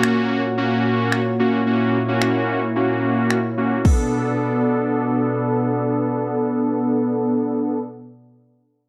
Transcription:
0, 0, Header, 1, 4, 480
1, 0, Start_track
1, 0, Key_signature, 2, "minor"
1, 0, Tempo, 545455
1, 1468, Time_signature, 4, 2, 24, 8
1, 7819, End_track
2, 0, Start_track
2, 0, Title_t, "Analog synth pad"
2, 0, Program_c, 0, 89
2, 0, Note_on_c, 0, 46, 72
2, 0, Note_on_c, 0, 58, 69
2, 0, Note_on_c, 0, 66, 69
2, 0, Note_on_c, 0, 73, 84
2, 1208, Note_off_c, 0, 66, 0
2, 1229, Note_on_c, 0, 64, 70
2, 3352, Note_off_c, 0, 58, 0
2, 3353, Note_off_c, 0, 46, 0
2, 3353, Note_off_c, 0, 73, 0
2, 3367, Note_off_c, 0, 64, 0
2, 3388, Note_on_c, 0, 47, 80
2, 3388, Note_on_c, 0, 59, 69
2, 3389, Note_on_c, 0, 69, 69
2, 3389, Note_on_c, 0, 74, 87
2, 6858, Note_off_c, 0, 47, 0
2, 6859, Note_off_c, 0, 59, 0
2, 6859, Note_off_c, 0, 69, 0
2, 6859, Note_off_c, 0, 74, 0
2, 7819, End_track
3, 0, Start_track
3, 0, Title_t, "Analog polysynth"
3, 0, Program_c, 1, 90
3, 0, Note_on_c, 1, 58, 94
3, 0, Note_on_c, 1, 61, 84
3, 0, Note_on_c, 1, 66, 104
3, 365, Note_off_c, 1, 58, 0
3, 366, Note_off_c, 1, 61, 0
3, 368, Note_off_c, 1, 66, 0
3, 506, Note_on_c, 1, 58, 89
3, 508, Note_on_c, 1, 61, 80
3, 510, Note_on_c, 1, 66, 99
3, 1054, Note_off_c, 1, 58, 0
3, 1055, Note_off_c, 1, 61, 0
3, 1056, Note_off_c, 1, 66, 0
3, 1226, Note_on_c, 1, 58, 86
3, 1228, Note_on_c, 1, 61, 80
3, 1230, Note_on_c, 1, 66, 97
3, 1411, Note_off_c, 1, 58, 0
3, 1413, Note_off_c, 1, 61, 0
3, 1414, Note_off_c, 1, 66, 0
3, 1466, Note_on_c, 1, 58, 84
3, 1468, Note_on_c, 1, 61, 77
3, 1470, Note_on_c, 1, 66, 93
3, 1740, Note_off_c, 1, 58, 0
3, 1741, Note_off_c, 1, 61, 0
3, 1742, Note_off_c, 1, 66, 0
3, 1833, Note_on_c, 1, 58, 91
3, 1835, Note_on_c, 1, 61, 85
3, 1838, Note_on_c, 1, 66, 104
3, 2285, Note_off_c, 1, 58, 0
3, 2286, Note_off_c, 1, 61, 0
3, 2288, Note_off_c, 1, 66, 0
3, 2426, Note_on_c, 1, 58, 92
3, 2428, Note_on_c, 1, 61, 79
3, 2431, Note_on_c, 1, 66, 100
3, 2974, Note_off_c, 1, 58, 0
3, 2975, Note_off_c, 1, 61, 0
3, 2976, Note_off_c, 1, 66, 0
3, 3146, Note_on_c, 1, 58, 88
3, 3148, Note_on_c, 1, 61, 80
3, 3150, Note_on_c, 1, 66, 94
3, 3332, Note_off_c, 1, 58, 0
3, 3333, Note_off_c, 1, 61, 0
3, 3334, Note_off_c, 1, 66, 0
3, 3388, Note_on_c, 1, 59, 79
3, 3388, Note_on_c, 1, 62, 74
3, 3388, Note_on_c, 1, 69, 91
3, 6858, Note_off_c, 1, 59, 0
3, 6858, Note_off_c, 1, 62, 0
3, 6858, Note_off_c, 1, 69, 0
3, 7819, End_track
4, 0, Start_track
4, 0, Title_t, "Drums"
4, 30, Note_on_c, 9, 26, 100
4, 118, Note_off_c, 9, 26, 0
4, 989, Note_on_c, 9, 26, 100
4, 1077, Note_off_c, 9, 26, 0
4, 1950, Note_on_c, 9, 26, 94
4, 2038, Note_off_c, 9, 26, 0
4, 2908, Note_on_c, 9, 26, 97
4, 2996, Note_off_c, 9, 26, 0
4, 3387, Note_on_c, 9, 36, 96
4, 3387, Note_on_c, 9, 49, 79
4, 3475, Note_off_c, 9, 36, 0
4, 3475, Note_off_c, 9, 49, 0
4, 7819, End_track
0, 0, End_of_file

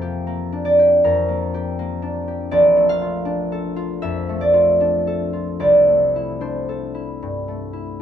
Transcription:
0, 0, Header, 1, 2, 480
1, 0, Start_track
1, 0, Tempo, 751880
1, 1613, Time_signature, 4, 2, 24, 8
1, 2580, Tempo, 795756
1, 4975, End_track
2, 0, Start_track
2, 0, Title_t, "Harp"
2, 0, Program_c, 0, 46
2, 0, Note_on_c, 0, 41, 46
2, 0, Note_on_c, 0, 57, 35
2, 0, Note_on_c, 0, 58, 34
2, 0, Note_on_c, 0, 69, 38
2, 0, Note_on_c, 0, 77, 66
2, 10, Note_on_c, 0, 67, 37
2, 164, Note_off_c, 0, 58, 0
2, 171, Note_on_c, 0, 58, 40
2, 335, Note_on_c, 0, 62, 37
2, 414, Note_on_c, 0, 74, 59
2, 497, Note_off_c, 0, 67, 0
2, 504, Note_on_c, 0, 67, 39
2, 658, Note_off_c, 0, 41, 0
2, 664, Note_on_c, 0, 41, 41
2, 667, Note_on_c, 0, 70, 53
2, 813, Note_off_c, 0, 58, 0
2, 821, Note_on_c, 0, 58, 39
2, 977, Note_off_c, 0, 67, 0
2, 984, Note_on_c, 0, 67, 44
2, 1135, Note_off_c, 0, 58, 0
2, 1142, Note_on_c, 0, 58, 40
2, 1283, Note_off_c, 0, 62, 0
2, 1291, Note_on_c, 0, 62, 44
2, 1362, Note_off_c, 0, 57, 0
2, 1446, Note_off_c, 0, 67, 0
2, 1454, Note_on_c, 0, 67, 38
2, 1597, Note_off_c, 0, 74, 0
2, 1605, Note_on_c, 0, 74, 70
2, 1608, Note_on_c, 0, 34, 55
2, 1630, Note_off_c, 0, 41, 0
2, 1630, Note_off_c, 0, 67, 0
2, 1766, Note_on_c, 0, 57, 44
2, 1839, Note_off_c, 0, 77, 0
2, 1846, Note_on_c, 0, 77, 73
2, 1849, Note_off_c, 0, 69, 0
2, 1926, Note_on_c, 0, 65, 43
2, 2068, Note_off_c, 0, 62, 0
2, 2076, Note_on_c, 0, 62, 50
2, 2247, Note_on_c, 0, 69, 45
2, 2395, Note_off_c, 0, 65, 0
2, 2402, Note_on_c, 0, 65, 43
2, 2566, Note_on_c, 0, 76, 69
2, 2571, Note_on_c, 0, 41, 43
2, 2723, Note_off_c, 0, 57, 0
2, 2730, Note_on_c, 0, 57, 41
2, 2795, Note_off_c, 0, 74, 0
2, 2802, Note_on_c, 0, 74, 64
2, 2870, Note_off_c, 0, 65, 0
2, 2877, Note_on_c, 0, 65, 43
2, 2972, Note_off_c, 0, 76, 0
2, 3034, Note_off_c, 0, 62, 0
2, 3041, Note_on_c, 0, 62, 40
2, 3125, Note_off_c, 0, 70, 0
2, 3194, Note_off_c, 0, 69, 0
2, 3202, Note_on_c, 0, 69, 42
2, 3350, Note_off_c, 0, 65, 0
2, 3358, Note_on_c, 0, 65, 34
2, 3512, Note_off_c, 0, 74, 0
2, 3518, Note_on_c, 0, 36, 41
2, 3521, Note_on_c, 0, 74, 62
2, 3547, Note_off_c, 0, 65, 0
2, 3549, Note_off_c, 0, 41, 0
2, 3551, Note_off_c, 0, 34, 0
2, 3551, Note_off_c, 0, 77, 0
2, 3574, Note_off_c, 0, 58, 0
2, 3678, Note_off_c, 0, 57, 0
2, 3685, Note_on_c, 0, 57, 32
2, 3857, Note_on_c, 0, 64, 35
2, 4001, Note_off_c, 0, 62, 0
2, 4007, Note_on_c, 0, 62, 36
2, 4010, Note_on_c, 0, 72, 42
2, 4169, Note_off_c, 0, 69, 0
2, 4176, Note_on_c, 0, 69, 34
2, 4324, Note_off_c, 0, 64, 0
2, 4332, Note_on_c, 0, 64, 32
2, 4500, Note_on_c, 0, 43, 33
2, 4647, Note_off_c, 0, 57, 0
2, 4655, Note_on_c, 0, 57, 31
2, 4799, Note_off_c, 0, 64, 0
2, 4806, Note_on_c, 0, 64, 30
2, 4959, Note_off_c, 0, 62, 0
2, 4975, Note_off_c, 0, 36, 0
2, 4975, Note_off_c, 0, 43, 0
2, 4975, Note_off_c, 0, 57, 0
2, 4975, Note_off_c, 0, 64, 0
2, 4975, Note_off_c, 0, 69, 0
2, 4975, Note_off_c, 0, 72, 0
2, 4975, Note_off_c, 0, 74, 0
2, 4975, End_track
0, 0, End_of_file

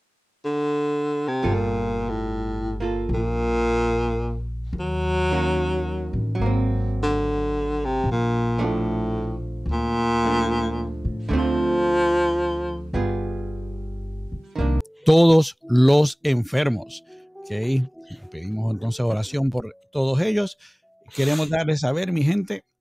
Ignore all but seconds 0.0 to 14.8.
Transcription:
0, 0, Header, 1, 5, 480
1, 0, Start_track
1, 0, Key_signature, -2, "minor"
1, 0, Tempo, 821918
1, 842, Time_signature, 4, 2, 24, 8
1, 8647, End_track
2, 0, Start_track
2, 0, Title_t, "Hollow-body jazz guitar"
2, 0, Program_c, 0, 26
2, 833, Note_on_c, 0, 55, 40
2, 840, Note_on_c, 0, 65, 43
2, 842, Note_on_c, 0, 69, 48
2, 1638, Note_on_c, 0, 58, 30
2, 1640, Note_off_c, 0, 65, 0
2, 1647, Note_on_c, 0, 65, 33
2, 1648, Note_off_c, 0, 69, 0
2, 1655, Note_on_c, 0, 69, 32
2, 2761, Note_off_c, 0, 55, 0
2, 2762, Note_off_c, 0, 58, 0
2, 2766, Note_off_c, 0, 65, 0
2, 2771, Note_off_c, 0, 69, 0
2, 3101, Note_on_c, 0, 51, 35
2, 3105, Note_on_c, 0, 58, 37
2, 3108, Note_on_c, 0, 61, 40
2, 3109, Note_on_c, 0, 66, 44
2, 3706, Note_off_c, 0, 51, 0
2, 3708, Note_on_c, 0, 54, 44
2, 3731, Note_off_c, 0, 58, 0
2, 3733, Note_off_c, 0, 61, 0
2, 3733, Note_off_c, 0, 66, 0
2, 3746, Note_on_c, 0, 58, 45
2, 3772, Note_on_c, 0, 60, 47
2, 4675, Note_off_c, 0, 54, 0
2, 4694, Note_off_c, 0, 58, 0
2, 4706, Note_off_c, 0, 60, 0
2, 5013, Note_on_c, 0, 53, 39
2, 5017, Note_on_c, 0, 57, 41
2, 5025, Note_on_c, 0, 62, 44
2, 5972, Note_off_c, 0, 53, 0
2, 5979, Note_on_c, 0, 53, 32
2, 5982, Note_off_c, 0, 57, 0
2, 5987, Note_off_c, 0, 62, 0
2, 5989, Note_on_c, 0, 57, 36
2, 5994, Note_on_c, 0, 62, 36
2, 6591, Note_on_c, 0, 50, 46
2, 6596, Note_off_c, 0, 57, 0
2, 6601, Note_off_c, 0, 53, 0
2, 6603, Note_on_c, 0, 57, 49
2, 6611, Note_off_c, 0, 62, 0
2, 6618, Note_on_c, 0, 60, 54
2, 6625, Note_on_c, 0, 65, 47
2, 7554, Note_off_c, 0, 50, 0
2, 7554, Note_off_c, 0, 57, 0
2, 7556, Note_off_c, 0, 60, 0
2, 7556, Note_on_c, 0, 55, 31
2, 7557, Note_off_c, 0, 65, 0
2, 7558, Note_on_c, 0, 59, 34
2, 7564, Note_on_c, 0, 65, 36
2, 7565, Note_on_c, 0, 68, 38
2, 8498, Note_off_c, 0, 55, 0
2, 8500, Note_on_c, 0, 51, 36
2, 8515, Note_off_c, 0, 59, 0
2, 8518, Note_on_c, 0, 58, 38
2, 8522, Note_off_c, 0, 65, 0
2, 8522, Note_off_c, 0, 68, 0
2, 8529, Note_on_c, 0, 62, 43
2, 8647, Note_off_c, 0, 51, 0
2, 8647, Note_off_c, 0, 58, 0
2, 8647, Note_off_c, 0, 62, 0
2, 8647, End_track
3, 0, Start_track
3, 0, Title_t, "Baritone saxophone"
3, 0, Program_c, 1, 67
3, 261, Note_on_c, 1, 50, 77
3, 747, Note_on_c, 1, 48, 68
3, 755, Note_off_c, 1, 50, 0
3, 898, Note_on_c, 1, 46, 70
3, 906, Note_off_c, 1, 48, 0
3, 1221, Note_on_c, 1, 45, 57
3, 1229, Note_off_c, 1, 46, 0
3, 1677, Note_off_c, 1, 45, 0
3, 1832, Note_on_c, 1, 46, 90
3, 2604, Note_off_c, 1, 46, 0
3, 2799, Note_on_c, 1, 54, 85
3, 3719, Note_off_c, 1, 54, 0
3, 4104, Note_on_c, 1, 50, 79
3, 4582, Note_on_c, 1, 48, 75
3, 4591, Note_off_c, 1, 50, 0
3, 4708, Note_off_c, 1, 48, 0
3, 4737, Note_on_c, 1, 46, 72
3, 5046, Note_on_c, 1, 45, 60
3, 5055, Note_off_c, 1, 46, 0
3, 5507, Note_off_c, 1, 45, 0
3, 5673, Note_on_c, 1, 46, 95
3, 6440, Note_off_c, 1, 46, 0
3, 6645, Note_on_c, 1, 53, 96
3, 7557, Note_off_c, 1, 53, 0
3, 8647, End_track
4, 0, Start_track
4, 0, Title_t, "Upright bass"
4, 0, Program_c, 2, 32
4, 843, Note_on_c, 2, 31, 58
4, 1781, Note_off_c, 2, 31, 0
4, 1804, Note_on_c, 2, 34, 61
4, 2742, Note_off_c, 2, 34, 0
4, 2761, Note_on_c, 2, 39, 67
4, 3549, Note_off_c, 2, 39, 0
4, 3581, Note_on_c, 2, 33, 57
4, 3718, Note_off_c, 2, 33, 0
4, 3736, Note_on_c, 2, 32, 58
4, 4665, Note_off_c, 2, 32, 0
4, 4694, Note_on_c, 2, 34, 63
4, 5623, Note_off_c, 2, 34, 0
4, 5639, Note_on_c, 2, 38, 56
4, 6423, Note_off_c, 2, 38, 0
4, 6451, Note_on_c, 2, 45, 52
4, 6590, Note_off_c, 2, 45, 0
4, 6598, Note_on_c, 2, 38, 58
4, 7534, Note_off_c, 2, 38, 0
4, 7553, Note_on_c, 2, 31, 56
4, 8342, Note_off_c, 2, 31, 0
4, 8517, Note_on_c, 2, 36, 59
4, 8647, Note_off_c, 2, 36, 0
4, 8647, End_track
5, 0, Start_track
5, 0, Title_t, "Muted upright bass strokes"
5, 8362, Note_on_c, 9, 29, 28
5, 8421, Note_off_c, 9, 29, 0
5, 8647, End_track
0, 0, End_of_file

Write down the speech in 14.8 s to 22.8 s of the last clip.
todos los enfermos. Okay. Pedimos entonces oración por todos ellos. Queremos darles a ver, mi gente,